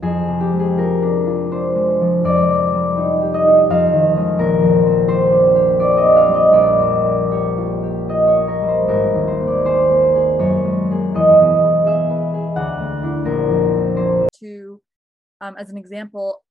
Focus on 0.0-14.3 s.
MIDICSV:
0, 0, Header, 1, 2, 480
1, 0, Start_track
1, 0, Tempo, 736196
1, 15, Time_signature, 3, 2, 24, 8
1, 2415, Tempo, 695249
1, 3855, Tempo, 773196
1, 6255, Tempo, 744417
1, 7215, Tempo, 708383
1, 9345, End_track
2, 0, Start_track
2, 0, Title_t, "Harp"
2, 0, Program_c, 0, 46
2, 0, Note_on_c, 0, 53, 37
2, 0, Note_on_c, 0, 56, 34
2, 0, Note_on_c, 0, 60, 38
2, 15, Note_on_c, 0, 41, 56
2, 17, Note_on_c, 0, 68, 85
2, 181, Note_on_c, 0, 48, 41
2, 265, Note_on_c, 0, 67, 74
2, 335, Note_off_c, 0, 56, 0
2, 343, Note_on_c, 0, 56, 40
2, 379, Note_off_c, 0, 68, 0
2, 387, Note_on_c, 0, 68, 73
2, 469, Note_off_c, 0, 67, 0
2, 504, Note_on_c, 0, 65, 43
2, 508, Note_on_c, 0, 70, 74
2, 589, Note_off_c, 0, 68, 0
2, 666, Note_on_c, 0, 62, 47
2, 714, Note_off_c, 0, 53, 0
2, 762, Note_off_c, 0, 60, 0
2, 820, Note_off_c, 0, 65, 0
2, 828, Note_on_c, 0, 65, 50
2, 981, Note_off_c, 0, 62, 0
2, 987, Note_on_c, 0, 62, 49
2, 989, Note_on_c, 0, 72, 76
2, 1138, Note_off_c, 0, 56, 0
2, 1146, Note_on_c, 0, 56, 44
2, 1310, Note_on_c, 0, 53, 46
2, 1326, Note_off_c, 0, 70, 0
2, 1456, Note_off_c, 0, 41, 0
2, 1461, Note_on_c, 0, 41, 60
2, 1467, Note_on_c, 0, 74, 89
2, 1486, Note_off_c, 0, 56, 0
2, 1488, Note_off_c, 0, 48, 0
2, 1490, Note_off_c, 0, 62, 0
2, 1618, Note_on_c, 0, 48, 41
2, 1778, Note_on_c, 0, 55, 42
2, 1935, Note_on_c, 0, 63, 50
2, 2096, Note_on_c, 0, 67, 51
2, 2178, Note_on_c, 0, 75, 92
2, 2253, Note_off_c, 0, 63, 0
2, 2261, Note_on_c, 0, 63, 57
2, 2406, Note_off_c, 0, 41, 0
2, 2413, Note_on_c, 0, 41, 69
2, 2415, Note_on_c, 0, 77, 100
2, 2430, Note_off_c, 0, 48, 0
2, 2431, Note_off_c, 0, 67, 0
2, 2432, Note_off_c, 0, 55, 0
2, 2436, Note_off_c, 0, 72, 0
2, 2572, Note_on_c, 0, 51, 52
2, 2676, Note_off_c, 0, 74, 0
2, 2734, Note_on_c, 0, 56, 50
2, 2737, Note_on_c, 0, 61, 57
2, 2887, Note_on_c, 0, 34, 63
2, 2890, Note_on_c, 0, 70, 94
2, 2908, Note_off_c, 0, 51, 0
2, 2908, Note_off_c, 0, 75, 0
2, 2909, Note_off_c, 0, 41, 0
2, 2910, Note_off_c, 0, 61, 0
2, 2910, Note_off_c, 0, 63, 0
2, 3047, Note_on_c, 0, 41, 53
2, 3205, Note_on_c, 0, 60, 44
2, 3363, Note_on_c, 0, 67, 56
2, 3367, Note_on_c, 0, 72, 96
2, 3427, Note_off_c, 0, 65, 0
2, 3530, Note_on_c, 0, 62, 52
2, 3683, Note_off_c, 0, 67, 0
2, 3691, Note_on_c, 0, 67, 61
2, 3851, Note_off_c, 0, 62, 0
2, 3857, Note_on_c, 0, 62, 55
2, 3860, Note_on_c, 0, 74, 91
2, 3929, Note_off_c, 0, 53, 0
2, 3968, Note_on_c, 0, 75, 78
2, 4002, Note_off_c, 0, 60, 0
2, 4009, Note_on_c, 0, 60, 47
2, 4079, Note_off_c, 0, 77, 0
2, 4087, Note_on_c, 0, 77, 93
2, 4162, Note_on_c, 0, 55, 47
2, 4166, Note_off_c, 0, 75, 0
2, 4200, Note_on_c, 0, 75, 76
2, 4286, Note_off_c, 0, 77, 0
2, 4307, Note_off_c, 0, 34, 0
2, 4307, Note_off_c, 0, 74, 0
2, 4312, Note_on_c, 0, 34, 65
2, 4317, Note_on_c, 0, 74, 84
2, 4340, Note_off_c, 0, 41, 0
2, 4340, Note_off_c, 0, 72, 0
2, 4341, Note_off_c, 0, 56, 0
2, 4342, Note_off_c, 0, 60, 0
2, 4342, Note_off_c, 0, 62, 0
2, 4404, Note_off_c, 0, 75, 0
2, 4477, Note_on_c, 0, 41, 44
2, 4634, Note_on_c, 0, 58, 33
2, 4794, Note_off_c, 0, 67, 0
2, 4800, Note_on_c, 0, 67, 45
2, 4802, Note_on_c, 0, 73, 61
2, 4966, Note_on_c, 0, 65, 37
2, 5116, Note_off_c, 0, 67, 0
2, 5123, Note_on_c, 0, 67, 46
2, 5275, Note_off_c, 0, 65, 0
2, 5281, Note_on_c, 0, 65, 39
2, 5285, Note_on_c, 0, 75, 66
2, 5389, Note_off_c, 0, 73, 0
2, 5396, Note_on_c, 0, 73, 59
2, 5408, Note_off_c, 0, 70, 0
2, 5431, Note_off_c, 0, 58, 0
2, 5438, Note_on_c, 0, 58, 36
2, 5485, Note_off_c, 0, 75, 0
2, 5523, Note_on_c, 0, 70, 70
2, 5601, Note_off_c, 0, 55, 0
2, 5605, Note_off_c, 0, 73, 0
2, 5608, Note_on_c, 0, 55, 35
2, 5650, Note_on_c, 0, 72, 55
2, 5732, Note_off_c, 0, 70, 0
2, 5774, Note_on_c, 0, 32, 55
2, 5780, Note_on_c, 0, 70, 69
2, 5785, Note_off_c, 0, 34, 0
2, 5785, Note_off_c, 0, 74, 0
2, 5786, Note_off_c, 0, 41, 0
2, 5789, Note_off_c, 0, 67, 0
2, 5790, Note_off_c, 0, 65, 0
2, 5791, Note_off_c, 0, 55, 0
2, 5859, Note_off_c, 0, 72, 0
2, 5939, Note_on_c, 0, 39, 39
2, 6019, Note_on_c, 0, 72, 62
2, 6095, Note_off_c, 0, 58, 0
2, 6103, Note_on_c, 0, 58, 39
2, 6142, Note_on_c, 0, 74, 64
2, 6220, Note_off_c, 0, 72, 0
2, 6253, Note_on_c, 0, 68, 45
2, 6255, Note_on_c, 0, 72, 77
2, 6340, Note_off_c, 0, 74, 0
2, 6407, Note_off_c, 0, 58, 0
2, 6415, Note_on_c, 0, 58, 42
2, 6568, Note_off_c, 0, 68, 0
2, 6575, Note_on_c, 0, 68, 49
2, 6730, Note_on_c, 0, 42, 58
2, 6733, Note_on_c, 0, 73, 77
2, 6754, Note_off_c, 0, 72, 0
2, 6756, Note_off_c, 0, 39, 0
2, 6757, Note_off_c, 0, 32, 0
2, 6896, Note_on_c, 0, 56, 43
2, 7053, Note_off_c, 0, 58, 0
2, 7057, Note_off_c, 0, 68, 0
2, 7061, Note_on_c, 0, 58, 43
2, 7064, Note_on_c, 0, 68, 47
2, 7215, Note_on_c, 0, 40, 55
2, 7222, Note_on_c, 0, 75, 93
2, 7232, Note_off_c, 0, 42, 0
2, 7233, Note_off_c, 0, 73, 0
2, 7236, Note_off_c, 0, 58, 0
2, 7239, Note_off_c, 0, 70, 0
2, 7381, Note_on_c, 0, 47, 43
2, 7545, Note_on_c, 0, 59, 41
2, 7693, Note_off_c, 0, 68, 0
2, 7699, Note_on_c, 0, 68, 47
2, 7705, Note_on_c, 0, 76, 81
2, 7861, Note_on_c, 0, 71, 53
2, 8014, Note_off_c, 0, 68, 0
2, 8022, Note_on_c, 0, 68, 51
2, 8039, Note_off_c, 0, 75, 0
2, 8174, Note_on_c, 0, 38, 54
2, 8175, Note_on_c, 0, 78, 93
2, 8197, Note_off_c, 0, 56, 0
2, 8197, Note_off_c, 0, 71, 0
2, 8198, Note_off_c, 0, 68, 0
2, 8199, Note_off_c, 0, 40, 0
2, 8199, Note_off_c, 0, 47, 0
2, 8200, Note_off_c, 0, 59, 0
2, 8332, Note_on_c, 0, 57, 44
2, 8493, Note_on_c, 0, 62, 48
2, 8496, Note_on_c, 0, 64, 46
2, 8643, Note_on_c, 0, 34, 59
2, 8644, Note_on_c, 0, 70, 81
2, 8664, Note_off_c, 0, 78, 0
2, 8665, Note_off_c, 0, 38, 0
2, 8665, Note_off_c, 0, 57, 0
2, 8668, Note_off_c, 0, 64, 0
2, 8668, Note_off_c, 0, 76, 0
2, 8808, Note_on_c, 0, 41, 41
2, 8967, Note_on_c, 0, 60, 37
2, 9123, Note_on_c, 0, 58, 42
2, 9127, Note_on_c, 0, 72, 73
2, 9281, Note_off_c, 0, 41, 0
2, 9289, Note_on_c, 0, 41, 40
2, 9345, Note_off_c, 0, 34, 0
2, 9345, Note_off_c, 0, 41, 0
2, 9345, Note_off_c, 0, 58, 0
2, 9345, Note_off_c, 0, 60, 0
2, 9345, Note_off_c, 0, 62, 0
2, 9345, Note_off_c, 0, 70, 0
2, 9345, Note_off_c, 0, 72, 0
2, 9345, End_track
0, 0, End_of_file